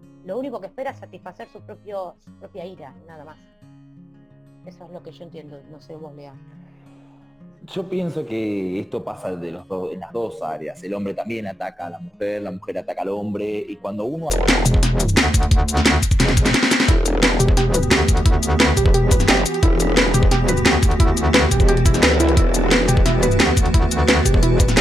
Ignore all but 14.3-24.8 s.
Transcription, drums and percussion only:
14.31 closed hi-hat, cabasa
14.48 snare, closed hi-hat
14.66 closed hi-hat, cabasa
14.74 kick
14.83 snare, closed hi-hat
15.00 closed hi-hat, cabasa
15.09 cabasa
15.17 snare, closed hi-hat
15.34 kick, closed hi-hat, cabasa
15.43 closed hi-hat
15.51 kick, closed hi-hat
15.68 closed hi-hat, cabasa
15.77 snare, closed hi-hat
15.86 snare, closed hi-hat, cabasa
16.03 kick, closed hi-hat, cabasa
16.11 kick, cabasa
16.20 snare, closed hi-hat
16.28 snare, closed hi-hat
16.37 kick, closed hi-hat, cabasa
16.46 snare, closed hi-hat, cabasa
16.54 snare, closed hi-hat
16.63 snare
16.71 snare, closed hi-hat, cabasa
16.80 snare, closed hi-hat
16.88 kick, closed hi-hat
17.06 closed hi-hat, cabasa
17.23 snare, closed hi-hat
17.40 closed hi-hat, cabasa
17.48 kick
17.57 snare, closed hi-hat
17.74 closed hi-hat, cabasa
17.83 cabasa
17.91 snare, closed hi-hat
18.08 kick, closed hi-hat, cabasa
18.17 closed hi-hat
18.26 kick, closed hi-hat
18.43 closed hi-hat, cabasa
18.60 snare, closed hi-hat
18.77 kick, closed hi-hat, cabasa
18.86 kick
18.94 closed hi-hat
19.11 kick, closed hi-hat, cabasa
19.20 snare, cabasa
19.28 snare, closed hi-hat
19.37 snare
19.46 closed hi-hat, cabasa
19.54 closed hi-hat
19.63 kick, closed hi-hat
19.80 closed hi-hat, cabasa
19.97 snare, closed hi-hat
20.14 closed hi-hat, cabasa
20.23 kick
20.31 snare, closed hi-hat
20.48 closed hi-hat, cabasa
20.57 cabasa
20.66 snare, closed hi-hat
20.83 kick, closed hi-hat, cabasa
20.91 closed hi-hat
21.00 kick, closed hi-hat
21.17 closed hi-hat, cabasa
21.34 snare, closed hi-hat
21.51 kick, closed hi-hat, cabasa
21.60 kick, cabasa
21.68 closed hi-hat
21.77 closed hi-hat
21.86 kick, closed hi-hat, cabasa
21.94 snare, closed hi-hat, cabasa
22.03 snare, closed hi-hat
22.11 snare
22.20 closed hi-hat, cabasa
22.29 closed hi-hat
22.37 kick, closed hi-hat
22.54 closed hi-hat, cabasa
22.71 snare, closed hi-hat
22.88 closed hi-hat, cabasa
22.97 kick
23.06 snare, closed hi-hat
23.23 closed hi-hat, cabasa
23.31 cabasa
23.40 snare, closed hi-hat
23.57 kick, closed hi-hat, cabasa
23.66 closed hi-hat
23.74 kick, closed hi-hat
23.91 closed hi-hat, cabasa
24.08 snare, closed hi-hat
24.26 kick, closed hi-hat, cabasa
24.34 kick
24.43 closed hi-hat
24.60 kick, closed hi-hat, cabasa
24.68 snare, cabasa
24.77 snare, closed hi-hat

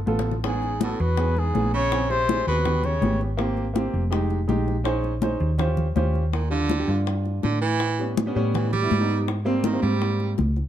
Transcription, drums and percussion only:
0.07 high conga
0.19 low bongo
0.27 high conga
0.31 low bongo
0.44 high bongo, high conga
0.62 high bongo, high conga
0.81 high bongo, high conga
1.00 high conga
1.17 high bongo, high conga
1.36 high bongo, high conga
1.55 high bongo, low bongo, high conga
1.74 high bongo, high conga
1.92 high bongo, high conga
2.10 high bongo, high conga
2.29 high bongo, high conga
2.47 high conga
2.65 high bongo, high conga, low conga
2.84 high bongo, high conga, low conga
3.02 high bongo, low bongo, high conga
3.21 high bongo, high conga
3.39 high bongo, high conga
3.57 high bongo, high conga
3.76 high bongo, high conga
3.94 high conga
4.12 high bongo, high conga
4.30 high bongo, high conga
4.49 high bongo, low bongo, high conga
4.68 high bongo, high conga
4.85 high bongo, high conga
5.04 high bongo, high conga
5.22 high bongo, high conga
5.40 high conga
5.59 high bongo, high conga, low conga
5.77 high bongo, high conga, low conga
5.96 high bongo, low bongo, high conga
6.14 high bongo, high conga
6.33 high bongo, high conga
6.51 high bongo, high conga
6.69 high bongo, high conga
6.89 high conga
7.06 high bongo, high conga
7.25 high bongo, high conga
7.43 high bongo, low bongo, high conga
7.62 high bongo, high conga
7.80 high bongo, high conga
7.99 high bongo, high conga
8.17 high bongo, high conga
8.36 high conga
8.54 high bongo, high conga, low conga
8.73 high bongo, high conga, low conga
8.91 high bongo, low bongo, high conga
9.09 high bongo, high conga
9.28 high bongo, high conga
9.45 high bongo, high conga
9.64 high bongo, high conga
9.82 high conga
10.01 high bongo, high conga
10.20 high bongo, high conga
10.38 high bongo, low bongo, high conga
10.56 high bongo, high conga

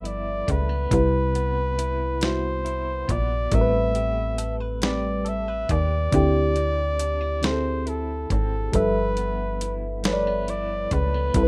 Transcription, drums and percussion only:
0.05 closed hi-hat
0.48 kick, closed hi-hat
0.91 kick, closed hi-hat
1.35 closed hi-hat
1.79 closed hi-hat
2.21 snare, closed hi-hat
2.66 closed hi-hat
3.09 kick, closed hi-hat
3.52 kick, closed hi-hat
3.95 closed hi-hat
4.38 closed hi-hat
4.82 snare, closed hi-hat
5.26 closed hi-hat
5.69 kick, closed hi-hat
6.12 kick, closed hi-hat
6.56 closed hi-hat
6.99 closed hi-hat
7.43 snare, closed hi-hat
7.87 closed hi-hat
8.30 kick, closed hi-hat
8.73 kick, closed hi-hat
9.17 closed hi-hat
9.61 closed hi-hat
10.04 snare, closed hi-hat
10.48 closed hi-hat
10.91 kick, closed hi-hat
11.34 kick, closed hi-hat

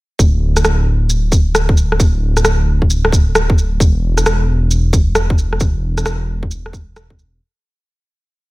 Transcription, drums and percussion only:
0.19 kick, shaker
0.57 cross-stick, shaker
0.65 cross-stick, shaker
1.10 shaker
1.32 kick, shaker
1.55 cross-stick, shaker
1.69 kick
1.77 shaker
1.92 cross-stick
2.00 kick, shaker
2.37 cross-stick, shaker
2.45 cross-stick, shaker
2.82 kick
2.90 shaker
3.05 cross-stick
3.12 kick, shaker
3.35 cross-stick, shaker
3.50 kick
3.58 shaker
3.80 kick, shaker
4.18 cross-stick, shaker
4.26 cross-stick, shaker
4.71 shaker
4.93 kick, shaker
5.15 cross-stick, shaker
5.30 kick
5.38 shaker
5.53 cross-stick
5.60 kick, shaker
5.98 cross-stick, shaker
6.06 cross-stick, shaker
6.43 kick
6.51 shaker
6.66 cross-stick
6.73 kick, shaker
6.96 cross-stick, shaker
7.10 kick
7.19 shaker

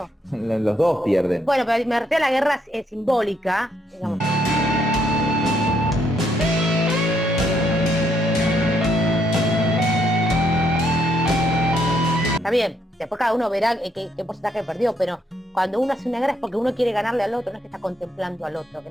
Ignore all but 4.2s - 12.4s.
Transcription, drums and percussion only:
4.23 snare
4.45 ride
4.94 kick, ride
5.45 snare
5.67 mid tom
5.92 kick
6.19 snare
6.41 kick, crash
6.90 ride
7.38 kick, snare, ride
7.86 ride
8.35 ride
8.84 kick, ride
9.33 snare, ride
9.82 ride
10.30 kick, ride
10.79 ride
11.27 kick, snare, ride
11.76 ride
12.03 snare
12.25 ride

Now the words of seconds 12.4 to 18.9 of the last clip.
está bien. Después cada uno verá qué, porcentaje perdió, pero cuando uno hace una guerra es porque uno quiere ganarle al otro, no es que está contemplando al otro.